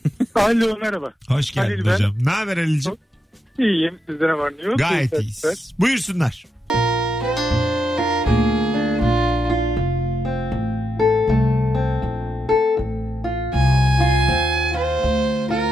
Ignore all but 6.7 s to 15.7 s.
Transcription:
Already playing: steel-string acoustic guitar F4, fiddle A#4
6.74 upright bass A#1, steel-string acoustic guitar A#2
7.22 steel-string acoustic guitar C4, fiddle C5
7.36 steel-string acoustic guitar D4
7.50 upright bass F2, steel-string acoustic guitar A#2
7.98 steel-string acoustic guitar F4, fiddle A#4
8.26 upright bass D2, steel-string acoustic guitar A#2 A#3, fiddle G#4
8.74 steel-string acoustic guitar D4
9.00 upright bass A#1, steel-string acoustic guitar A#2, fiddle F4
9.50 steel-string acoustic guitar F4
9.77 upright bass F1, steel-string acoustic guitar F2
10.25 steel-string acoustic guitar C4
10.52 upright bass A1, steel-string acoustic guitar F2
10.99 steel-string acoustic guitar A4
11.27 upright bass C2, steel-string acoustic guitar F2 A3
11.74 steel-string acoustic guitar C4
12.02 upright bass A#1, steel-string acoustic guitar F2
12.49 steel-string acoustic guitar A4, muted upright bass stroke
12.77 upright bass A1, steel-string acoustic guitar F2
13.24 steel-string acoustic guitar F4
13.53 upright bass C2, steel-string acoustic guitar F2, fiddle G#5
14.00 steel-string acoustic guitar F4
14.27 upright bass D#2, steel-string acoustic guitar F2 C4
14.74 steel-string acoustic guitar F4, fiddle C5
15.03 upright bass D2, steel-string acoustic guitar F2
15.50 steel-string acoustic guitar F4, fiddle A#4

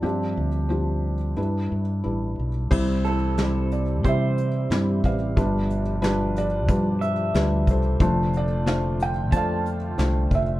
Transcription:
0.02 felt piano G1 G2 F3 C4 D4 F4 G4 D5, fingered electric bass G2
0.37 fingered electric bass D2
0.69 felt piano F3 C4 D4 F4 G4 C5
1.37 felt piano G1 G2 G3 D4 E4 B4, fingered electric bass G2
1.72 fingered electric bass G2
2.04 fingered electric bass A1, felt piano G3 D4 E4 B4
2.39 fingered electric bass B1
2.71 felt piano C2 C3 G3 C4 E4 C5, fingered electric bass C2, analog synth pad E3 C4 G4, kick, crash
3.05 felt piano E4 G4 C5, clean electric guitar A4, closed hi-hat
3.38 felt piano G3 C4 E4 C5, snare, closed hi-hat
3.71 felt piano D5, closed hi-hat
4.04 fingered electric bass C3, felt piano G3 C4 E4 C5, clean electric guitar C5, kick, closed hi-hat
4.08 felt piano G4 E5
4.38 closed hi-hat
4.70 fingered electric bass G2, felt piano G3 C4 E4 C5, snare, closed hi-hat
5.04 fingered electric bass A1, felt piano B4 D5 F5, kick, closed hi-hat
5.36 fingered electric bass G1, felt piano G1 G2 G3 D4 F4 B4, analog synth pad B2 F3, kick, closed hi-hat
5.70 closed hi-hat
6.02 felt piano G3 D4 F4 B4, snare, closed hi-hat
6.36 felt piano D5, closed hi-hat
6.68 fingered electric bass G2, felt piano G3 D4 F4 B4, kick, closed hi-hat
7.01 clean electric guitar E5, closed hi-hat
7.34 fingered electric bass D2, felt piano G3 D4 F4 B4, snare, closed hi-hat
7.67 fingered electric bass C2, felt piano A4 C5, kick, closed hi-hat
8.00 fingered electric bass F1, felt piano F1 F2 A3 D4 F4 C5, analog synth pad D3 A3 F4, kick, closed hi-hat
8.33 felt piano D5, closed hi-hat
8.66 felt piano A3 D4 F4 C5 F5, snare, closed hi-hat
9.00 felt piano G5, closed hi-hat
9.32 fingered electric bass F2, felt piano A3 D4 F4 C5, clean electric guitar A5, kick, closed hi-hat
9.36 felt piano A4 D5 F5
9.66 closed hi-hat
9.98 fingered electric bass C2, felt piano A3 D4 F4 C5, snare, closed hi-hat
10.31 fingered electric bass F1, felt piano E5, kick, closed hi-hat

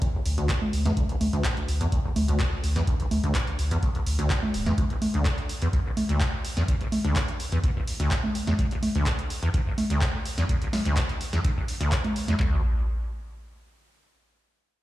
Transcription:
0.02 acid bass D2, kick, closed hi-hat
0.14 acid bass D1
0.26 sub bass D2, open hi-hat
0.38 acid bass D2, closed hi-hat
0.49 acid bass D3, kick, clap, closed hi-hat
0.62 low conga
0.73 sub bass D2, open hi-hat
0.85 acid bass E2, snare, closed hi-hat, low conga
0.97 acid bass D2, kick, closed hi-hat
1.09 acid bass D1, closed hi-hat
1.21 sub bass D2, open hi-hat, low conga
1.33 sub bass D2, acid bass D2, closed hi-hat
1.44 acid bass D3, kick, clap, closed hi-hat
1.57 closed hi-hat
1.68 sub bass D2, open hi-hat
1.81 acid bass E2, closed hi-hat
1.92 acid bass D2, kick, closed hi-hat
2.04 acid bass D1
2.16 sub bass D2, open hi-hat, low conga
2.28 acid bass D2, closed hi-hat
2.40 acid bass D3, kick, clap, closed hi-hat
2.64 sub bass D2, open hi-hat
2.76 acid bass E2, snare, closed hi-hat
2.87 acid bass D2, kick, closed hi-hat
3.00 acid bass D1, closed hi-hat
3.11 sub bass D2, open hi-hat, low conga
3.24 acid bass D2, sub bass D2, closed hi-hat
3.35 acid bass D3, kick, clap, closed hi-hat
3.47 closed hi-hat
3.59 sub bass D2, open hi-hat
3.71 acid bass E2, closed hi-hat
3.83 acid bass D2, kick, closed hi-hat
3.95 acid bass D1, closed hi-hat
4.06 sub bass D2, open hi-hat
4.19 acid bass D2, closed hi-hat
4.30 acid bass D3, kick, clap, closed hi-hat
4.43 low conga
4.54 sub bass D1, open hi-hat
4.66 acid bass E2, snare, closed hi-hat, low conga
4.78 acid bass D2, kick, closed hi-hat
4.90 acid bass D1, closed hi-hat
5.02 open hi-hat, low conga
5.14 acid bass D2, closed hi-hat
5.25 acid bass D3, kick, clap, closed hi-hat
5.38 closed hi-hat
5.49 open hi-hat
5.62 acid bass E2, closed hi-hat
5.73 acid bass D2, kick, closed hi-hat
5.85 acid bass D1
5.97 open hi-hat, low conga
6.09 acid bass D2, closed hi-hat
6.20 acid bass D3, kick, clap, closed hi-hat
6.45 open hi-hat
6.57 acid bass E2, snare, closed hi-hat
6.68 acid bass D2, kick, closed hi-hat
6.81 acid bass D1, closed hi-hat
6.92 open hi-hat, low conga
7.04 acid bass D2, closed hi-hat
7.16 acid bass D3, kick, clap, closed hi-hat
7.28 closed hi-hat
7.40 open hi-hat
7.52 acid bass E2, closed hi-hat
7.64 acid bass D2, kick, closed hi-hat
7.76 acid bass D1
7.87 open hi-hat
8.00 acid bass D2, closed hi-hat
8.11 acid bass D3, kick, clap, closed hi-hat
8.24 low conga
8.35 open hi-hat
8.47 acid bass E2, snare, closed hi-hat, low conga
8.59 acid bass D2, kick, closed hi-hat
8.71 acid bass D1, closed hi-hat
8.83 open hi-hat, low conga
8.95 acid bass D2, closed hi-hat
9.06 acid bass D3, kick, clap, closed hi-hat
9.19 closed hi-hat
9.30 open hi-hat
9.43 acid bass E2, closed hi-hat
9.54 acid bass D2, kick, closed hi-hat
9.66 acid bass D1
9.78 open hi-hat, low conga
9.90 acid bass D2, closed hi-hat
10.01 acid bass D3, kick, clap, closed hi-hat
10.25 open hi-hat
10.38 acid bass E2, snare, closed hi-hat
10.49 acid bass D2, kick, closed hi-hat
10.62 acid bass D1, closed hi-hat
10.73 snare, open hi-hat, low conga
10.85 acid bass D2, closed hi-hat
10.97 acid bass D3, kick, clap, closed hi-hat
11.09 closed hi-hat
11.21 open hi-hat
11.33 acid bass E2, snare, closed hi-hat
11.45 acid bass D2, kick, closed hi-hat
11.57 acid bass D1
11.68 open hi-hat
11.81 acid bass D2, closed hi-hat
11.92 acid bass D3, kick, clap, closed hi-hat
12.04 closed hi-hat, low conga
12.16 open hi-hat
12.28 acid bass E2, snare, closed hi-hat, low conga
12.40 acid bass D2, sub bass D2, kick, clap, floor tom

